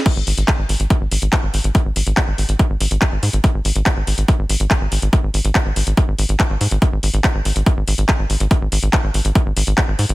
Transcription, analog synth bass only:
\new Staff \with { instrumentName = "Analog synth bass" } { \clef bass \time 4/4 \tempo 4 = 142 r16 gis,,16 gis,,16 gis,,16 r16 gis,,16 gis,,16 gis,,16 r16 gis,,16 gis,,16 gis,,16 r16 gis,,16 gis,,16 gis,,16 | r16 gis,,16 gis,,16 gis,,16 r16 gis,,16 gis,,16 gis,,16 r16 gis,,16 gis,,16 gis,,16 r16 gis,,16 gis,16 gis,,16 | r16 gis,,16 gis,,16 gis,,16 r16 gis,,16 gis,,16 gis,,16 r16 gis,,16 gis,,16 gis,,16 r16 gis,,16 gis,,16 gis,,16 | r16 gis,,16 gis,,16 gis,,16 r16 gis,,16 gis,,16 gis,,16 r16 gis,,16 gis,,16 gis,,16 r16 gis,,16 gis,16 gis,,16 |
r16 gis,,16 gis,,16 gis,,16 r16 gis,,16 gis,,16 gis,,16 r16 gis,,16 gis,,16 gis,,16 r16 gis,,16 gis,,16 gis,,16 | r16 gis,,16 gis,,16 gis,,16 r16 gis,,16 gis,,16 gis,,16 r16 gis,,16 gis,,16 gis,,16 r16 gis,,16 gis,16 gis,,16 | }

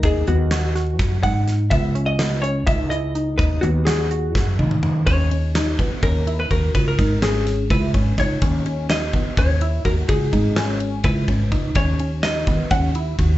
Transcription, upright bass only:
\new Staff \with { instrumentName = "Upright bass" } { \clef bass \time 7/8 \key dis \phrygian \tempo 4 = 125 dis,8 dis,4. fis,8 gis,4 | cis,2 cis,4. | dis,8 dis,4. fis,8 dis4 | dis,4. dis16 r16 dis,4 dis,8 |
cis,8 gis,,4. cis,8 gis,,8 cis,8 | dis,4. dis16 r16 dis,4 dis,8 | cis,8 gis,,4. cis,8 gis,,8 cis,8 | dis,4. dis16 r16 dis,4 dis,8 | }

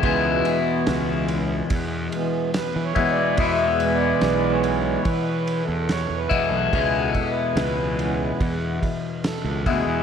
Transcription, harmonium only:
<<
  \new Staff \with { instrumentName = "Harmonium" } { \time 4/4 \key e \major \tempo 4 = 72 \tuplet 3/2 { gis'8 fis'4~ } fis'8 r4. \tuplet 3/2 { b'8 cis''8 d''8 } | \tuplet 3/2 { e''4 d''8~ d''8 cis''4 b'4 a'8 cis''8 b'8 a'8 } | \tuplet 3/2 { gis'8 a'8 b'8~ } b'4 r4 a'8 gis'8 | }
  \new Staff \with { instrumentName = "Harmonium" } { \clef bass \time 4/4 \key e \major <e gis b>8 r2 <e gis b>8 r4 | r8 <e gis b>4. r2 | r4. <e gis b>8 r2 | }
>>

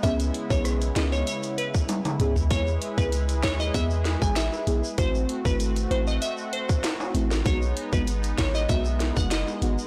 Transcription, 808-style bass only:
\new Staff \with { instrumentName = "808-style bass" } { \clef bass \time 4/4 \key e \major \tempo 4 = 97 cis,8 r16 b,,8. cis,8 r4. cis,8 | e,8 r16 cis,8. dis,8 e,8. a,,8 r16 b,,16 r16 | a,,8 r16 gis,,8. a,,8 r4. a,,8 | b,,8 r16 gis,,8. a,,8 b,,8. fis,,8 r16 gis,,16 r16 | }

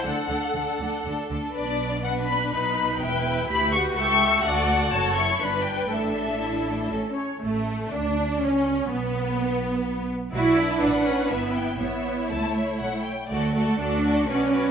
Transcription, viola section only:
\new Staff \with { instrumentName = "Viola section" } { \time 3/4 \key d \mixolydian \tempo 4 = 123 a'2~ a'8 r8 | \key d \major r4 b'2 | b'4 g'4 e''4 | d''4 cis''4 b'4 |
a'4 e'4 a'8 cis''8 | a4 d'4 cis'4 | b2~ b8 r8 | e'4 d'8 cis'8 b4 |
b4 a4. r8 | a4 d'4 cis'4 | }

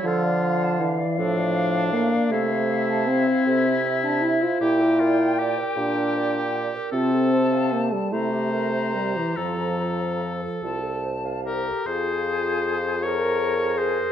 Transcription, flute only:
\new Staff \with { instrumentName = "Flute" } { \time 6/8 \key f \major \tempo 4. = 52 f''2.~ | f''4. e''4. | g''2~ g''8 r8 | a''4. bes''4.~ |
bes''4. a''4 g'8 | \key f \minor aes'4. bes'4 aes'8 | }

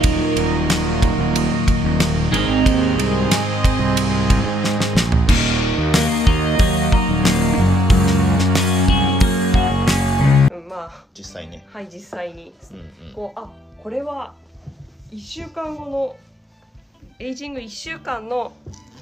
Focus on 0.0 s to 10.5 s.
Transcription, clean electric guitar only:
\new Staff \with { instrumentName = "Clean electric guitar" } { \time 4/4 \key ees \dorian \tempo 4 = 92 <ees, bes, ees ges bes ees'>2.~ <ees, bes, ees ges bes ees'>8 <aes, ees aes c' ees'>8~ | <aes, ees aes c' ees'>2.~ <aes, ees aes c' ees'>8 r8 | ees,4 bes8 ees'8 ges8 ees'8 bes8 ges,8 | ges,4 des'8 ges'8 bes8 ges'8 des'8 des8 | }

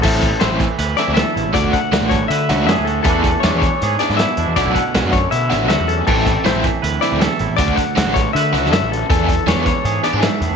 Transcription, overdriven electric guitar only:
\new Staff \with { instrumentName = "Overdriven electric guitar" } { \time 4/4 \key d \lydian \tempo 4 = 159 <e a c' e'>8 r8 <e a c' e'>8 r4 <e a c' e'>8 r4 | <d a d' fis'>8 r8 <d a d' fis'>8 r4 <d a d' fis'>8 r4 | <e b d' gis'>8 r8 <e b d' gis'>8 r4 <e b d' gis'>8 r4 | <fis b d' fis'>8 r8 <fis b d' fis'>8 r4 <fis b d' fis'>8 r4 |
<e a c' e'>8 r8 <e a c' e'>8 r4 <e a c' e'>8 r4 | <d a d' fis'>8 r8 <d a d' fis'>8 r4 <d a d' fis'>8 r4 | <e b d' gis'>8 r8 <e b d' gis'>8 r4 <e b d' gis'>8 r4 | }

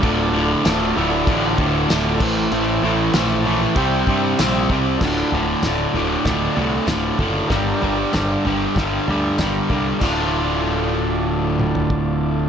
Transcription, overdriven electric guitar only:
\new Staff \with { instrumentName = "Overdriven electric guitar" } { \clef bass \time 4/4 \key d \minor \tempo 4 = 96 <d, a, d>8 <d, a, d>8 <d, a, d>8 <d, a, d>8 <d, a, d>8 <d, a, d>8 <d, a, d>8 <a, e a>8 | <a, e a>8 <a, e a>8 <a, e a>8 <a, e a>8 <c g c'>8 <c g c'>8 <c g c'>8 <c g c'>8 | <d, a, d>8 <d, a, d>8 <d, a, d>8 <d, a, d>8 <d, a, d>8 <d, a, d>8 <d, a, d>8 <d, a, d>8 | <g, d g>8 <g, d g>8 <g, d g>8 <g, d g>8 <g, d g>8 <g, d g>8 <g, d g>8 <g, d g>8 |
<d, a, d a f'>1 | }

